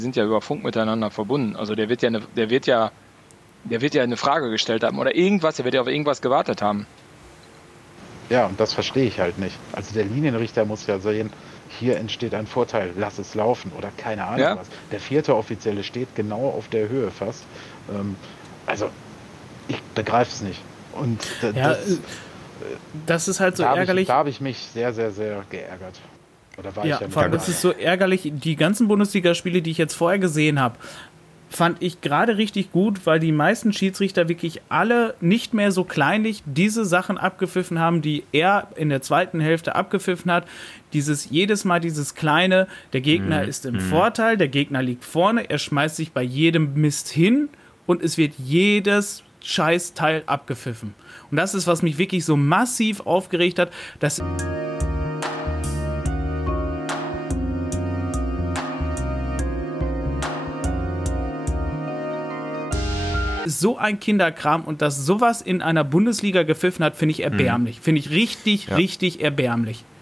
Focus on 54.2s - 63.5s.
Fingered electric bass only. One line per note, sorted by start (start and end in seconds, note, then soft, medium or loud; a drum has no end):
54.20 54.51 F2 medium
54.81 55.00 D#2 loud
55.05 55.19 D#3 loud
55.46 55.61 D#2 medium
55.64 55.98 D2 loud
56.06 56.74 D#2 loud
57.13 muted fingered electric bass stroke soft
57.31 57.65 F2 medium
57.73 58.07 F#2 loud
58.38 58.53 F2 loud
58.80 58.94 D#2 medium
58.97 59.51 C2 medium
59.81 muted fingered electric bass stroke soft
60.05 60.19 C#2 medium
60.47 muted fingered electric bass stroke soft
60.64 61.18 F2 medium
61.47 61.67 D#2 loud
61.72 61.86 D#3 loud
62.72 63.26 F1 loud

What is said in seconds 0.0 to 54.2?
die sind ja über Funk miteinander verbunden. Also der wird ja eine, der wird ja, der wird ja eine Frage gestellt haben oder irgendwas, der wird ja auf irgendwas gewartet haben. Ja, und das verstehe ich halt nicht. Also der Linienrichter muss ja sehen, hier entsteht ein Vorteil, lass es laufen oder keine Ahnung ja. was. Der vierte Offizielle steht genau auf der Höhe fast. Ähm, also ich begreife es nicht. Und ja, das, äh, das, ist halt so da ärgerlich. Ich, da habe ich mich sehr, sehr, sehr geärgert. Oder war ja, ich ja vor allem, das ist so ärgerlich. Die ganzen Bundesligaspiele, die ich jetzt vorher gesehen habe, fand ich gerade richtig gut, weil die meisten Schiedsrichter wirklich alle nicht mehr so kleinlich diese Sachen abgepfiffen haben, die er in der zweiten Hälfte abgepfiffen hat. Dieses jedes Mal dieses kleine, der Gegner mhm. ist im mhm. Vorteil, der Gegner liegt vorne, er schmeißt sich bei jedem Mist hin und es wird jedes Scheißteil abgepfiffen. Und das ist, was mich wirklich so massiv aufgeregt hat. Das